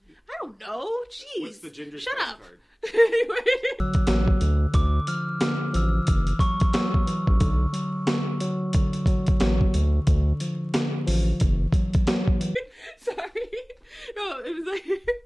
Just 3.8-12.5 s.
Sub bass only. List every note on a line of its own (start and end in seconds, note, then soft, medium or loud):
4.08 4.33 A1 loud
4.41 4.66 D2 loud
4.74 5.00 D2 loud
5.74 6.00 A1 medium
6.08 6.33 F#1 loud
7.28 7.38 A1 loud
7.41 7.66 B1 loud
9.41 9.66 A1 loud
9.74 10.00 D2 loud
10.07 10.33 D2 loud
11.08 11.33 A1 medium
11.41 11.67 F#1 loud